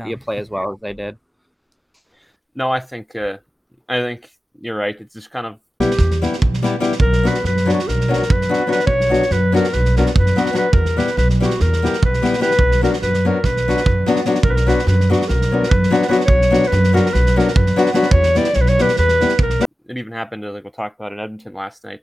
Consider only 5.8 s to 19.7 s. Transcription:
Already playing: clarinet G4
5.80 nylon-string guitar G3 B3 E4 G4, snare
5.91 snare
5.98 upright bass E2, kick, snare
6.11 snare
6.22 nylon-string guitar G3 B3 E4 G4, snare
6.33 snare
6.42 upright bass B1, kick
6.54 snare
6.62 nylon-string guitar G3 B3 E4 G4, snare
6.80 nylon-string guitar G3 B3 E4 G4, snare
6.92 snare
7.00 upright bass B1, clarinet A#4, kick
7.13 snare
7.23 nylon-string guitar F#3 B3 D4 F#4, snare
7.27 clarinet B4
7.34 snare
7.44 upright bass F#2, clarinet B4, snare
7.57 snare
7.66 nylon-string guitar F#3 B3 D4 F#4, snare
7.72 clarinet F#4
7.79 snare
7.88 upright bass B1, clarinet A#4, snare
8.01 snare
8.08 nylon-string guitar F#3 B3 D4 F#4
8.13 snare
8.22 snare
8.30 upright bass F#2, clarinet B4, kick
8.41 snare
8.49 nylon-string guitar F#3 B3 D4 F#4
8.53 snare
8.67 nylon-string guitar F#3 B3 D4 F#4
8.72 clarinet B4, snare
8.80 snare
8.87 upright bass B1, clarinet C#5, kick
9.01 snare
9.09 nylon-string guitar F#3 B3 D4 F#4
9.13 snare
9.22 snare
9.31 upright bass F#2, clarinet B4, snare
9.52 nylon-string guitar F#3 B3 D4 F#4, clarinet A#4, snare
9.64 snare
9.72 upright bass B1, clarinet B4, snare
9.85 snare
9.96 nylon-string guitar F#3 B3 D4 F#4, clarinet A#4, snare
10.06 snare
10.16 upright bass F#2, clarinet B4, kick
10.26 snare
10.36 nylon-string guitar F#3 B3 D4 F#4, snare
10.46 snare
10.53 nylon-string guitar F#3 B3 D4 F#4, snare
10.58 clarinet B4
10.73 upright bass E2, clarinet A#4, kick
10.85 snare
10.97 nylon-string guitar G3 B3 E4 G4, clarinet B4, snare
11.07 snare
11.17 upright bass B1, clarinet B4, snare
11.30 snare
11.40 nylon-string guitar G3 B3 E4 G4, clarinet F#4, snare
11.50 snare
11.60 upright bass E2, clarinet A#4, snare
11.73 snare
11.82 nylon-string guitar G3 B3 E4 G4, snare
11.93 snare
12.03 upright bass B1, clarinet B4, kick
12.13 snare
12.22 nylon-string guitar G3 B3 E4 G4, snare
12.33 snare
12.40 nylon-string guitar G3 B3 E4 G4, clarinet B4, snare
12.51 snare
12.59 upright bass B1, kick
12.71 snare
12.81 nylon-string guitar F#3 B3 D4 F#4, clarinet A#4, snare
12.93 snare
13.02 upright bass F#2, clarinet B4, snare
13.14 snare
13.25 nylon-string guitar F#3 B3 D4 F#4, clarinet A#4
13.44 upright bass B1, clarinet B4, kick, snare
13.56 snare
13.68 nylon-string guitar F#3 B3 D4 F#4, snare
13.77 snare
13.86 upright bass F#2, kick
14.06 nylon-string guitar F#3 B3 D4 F#4, snare
14.16 snare
14.25 nylon-string guitar F#3 B3 D4 F#4, snare
14.35 snare
14.43 upright bass B1, clarinet A#4, kick
14.50 clarinet A#4 B4
14.57 snare
14.67 nylon-string guitar F#3 B3 D4 F#4, clarinet B4, snare
14.79 snare
14.87 upright bass F#2, clarinet B4, snare
15.00 snare
15.10 nylon-string guitar F#3 B3 D4 F#4, clarinet F#4, snare
15.21 snare
15.28 upright bass B1, clarinet A#4, snare
15.41 snare
15.51 nylon-string guitar F#3 B3 D4 F#4
15.63 snare
15.69 upright bass F#2, clarinet B4, kick
15.83 snare
15.91 nylon-string guitar F#3 B3 D4 F#4, snare
16.02 snare
16.09 nylon-string guitar F#3 B3 D4 F#4, clarinet B4, snare
16.20 snare
16.25 clarinet C#5, kick
16.29 upright bass B1
16.42 snare
16.51 nylon-string guitar F#3 B3 D4 F#4, snare
16.63 snare
16.68 clarinet B4
16.72 upright bass F#2, snare
16.84 snare
16.93 nylon-string guitar F#3 B3 D4 F#4, clarinet A#4, snare
17.06 snare
17.13 upright bass B1, clarinet B4, snare
17.26 snare
17.36 nylon-string guitar F#3 B3 D4 F#4, clarinet A#4, snare
17.48 snare
17.56 upright bass F#2, clarinet B4, kick
17.66 snare
17.76 nylon-string guitar F#3 B3 D4 F#4, snare
17.86 snare
17.94 nylon-string guitar F#3 B3 D4 F#4, clarinet B4, snare
18.03 snare
18.11 upright bass E2, clarinet C#5, kick
18.23 snare
18.35 nylon-string guitar G3 B3 E4 G4, clarinet D5, snare
18.44 snare
18.53 upright bass B1, clarinet C#5, snare
18.61 clarinet B4
18.66 clarinet C#5, snare
18.79 nylon-string guitar G3 B3 E4 G4, clarinet B4, snare
18.88 snare
18.96 upright bass E2, clarinet B4, snare
19.08 snare
19.21 nylon-string guitar G3 B3 E4 G4, snare
19.29 snare
19.39 upright bass B1, clarinet A#4, kick
19.50 snare
19.60 nylon-string guitar G3 B3 E4 G4, snare

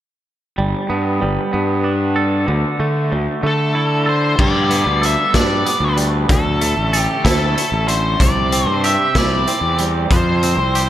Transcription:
0.58 fingered electric bass G1, clean electric guitar G3
0.90 fingered electric bass G2, clean electric guitar B3
1.21 fingered electric bass G1, clean electric guitar G3
1.53 fingered electric bass G2, clean electric guitar B3
1.84 clean electric guitar D4
2.16 clean electric guitar A4
2.47 fingered electric bass D2, clean electric guitar D3
2.79 fingered electric bass D3, clean electric guitar A3
3.12 fingered electric bass D2, clean electric guitar D3
3.43 fingered electric bass D3, clean electric guitar A3, lead electric guitar A4
3.75 clean electric guitar E4
4.06 clean electric guitar A4, lead electric guitar C5
4.39 fingered electric bass G2, clean electric guitar G3, lead electric guitar D5, kick, crash
4.71 clean electric guitar B3, closed hi-hat
4.86 fingered electric bass D2
5.02 clean electric guitar A4, lead electric guitar E5, closed hi-hat
5.34 fingered electric bass G2, clean electric guitar D4, lead electric guitar D5, kick, snare, closed hi-hat
5.66 clean electric guitar B3, closed hi-hat
5.80 fingered electric bass D2
5.97 clean electric guitar G3, closed hi-hat
6.29 fingered electric bass D2, clean electric guitar D3, lead electric guitar A4, kick, closed hi-hat
6.61 clean electric guitar A3, closed hi-hat
6.77 fingered electric bass A1
6.93 clean electric guitar A4, closed hi-hat
7.00 lead electric guitar G4
7.24 fingered electric bass D2, clean electric guitar E4, lead electric guitar A4, kick, snare, closed hi-hat
7.56 clean electric guitar A3, closed hi-hat
7.72 fingered electric bass A1
7.88 clean electric guitar D3, lead electric guitar C5, closed hi-hat
8.20 fingered electric bass C2, clean electric guitar C3, lead electric guitar D5, kick, closed hi-hat
8.52 clean electric guitar C4, closed hi-hat
8.66 fingered electric bass G2, lead electric guitar C5
8.84 clean electric guitar G4, lead electric guitar E5, closed hi-hat
9.15 fingered electric bass C2, clean electric guitar E4, lead electric guitar D5, kick, snare, closed hi-hat
9.47 clean electric guitar C4, closed hi-hat
9.61 fingered electric bass E2
9.79 clean electric guitar G3, closed hi-hat
10.11 fingered electric bass F2, clean electric guitar F3, lead electric guitar C5, kick, closed hi-hat
10.43 clean electric guitar C4, closed hi-hat
10.57 fingered electric bass C2
10.75 clean electric guitar G4, closed hi-hat

